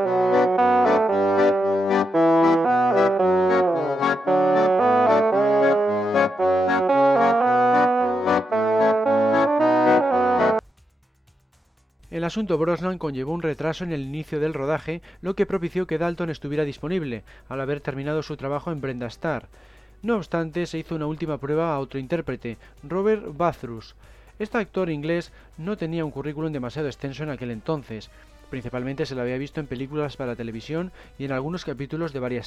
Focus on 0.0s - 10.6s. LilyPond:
<<
  \new Staff \with { instrumentName = "Bassoon" } { \time 2/4 \key b \minor \tempo 4 = 113 fis4 b8 a8 | g4. r8 | e4 b8 g8 | fis4. r8 |
fis4 b8 a8 | gis4. r8 | fis4 cis'8 ais8 | b4. r8 |
a4 cis'8. d'16 | dis'8. cis'16 b8 a8 | }
  \new Staff \with { instrumentName = "Accordion" } { \clef bass \time 2/4 \key b \minor << { r8 <fis b d'>8 r8 <fis b d'>8 | r8 <g b d'>8 r8 <g b d'>8 | r8 <g b e'>8 r8 <g b e'>8 | r8 <fis ais cis'>8 r8 <fis ais cis'>8 |
r8 <fis a d'>8 r8 <fis a d'>8 | r8 <eis gis cis'>8 r8 <eis gis cis'>8 | r8 <fis ais cis'>8 r8 <fis ais cis'>8 | r8 <fis b d'>8 r8 <fis b d'>8 |
r8 <e a cis'>8 r8 <e a cis'>8 | r8 <dis fis b>8 r8 <dis fis b>8 | } \\ { b,4 fis,4 | g,4 g,4 | e4 b,4 | fis,4 cis4 |
d4 a,4 | cis4 gis,4 | fis,4 cis4 | b,4 fis,4 |
a,4 a,4 | b,4 fis,4 | } >> }
>>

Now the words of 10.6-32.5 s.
El asunto Brosnan conllevó un retraso en el inicio del rodaje, lo que propició que Dalton estuviera disponible, al haber terminado su trabajo en Brenda Starr. No obstante, se hizo una última prueba a otro intérprete, Robert Bathurst. Este actor inglés no tenía un currículum demasiado extenso en aquel entonces. Principalmente se lo había visto en películas para televisión y en algunos capítulos de varias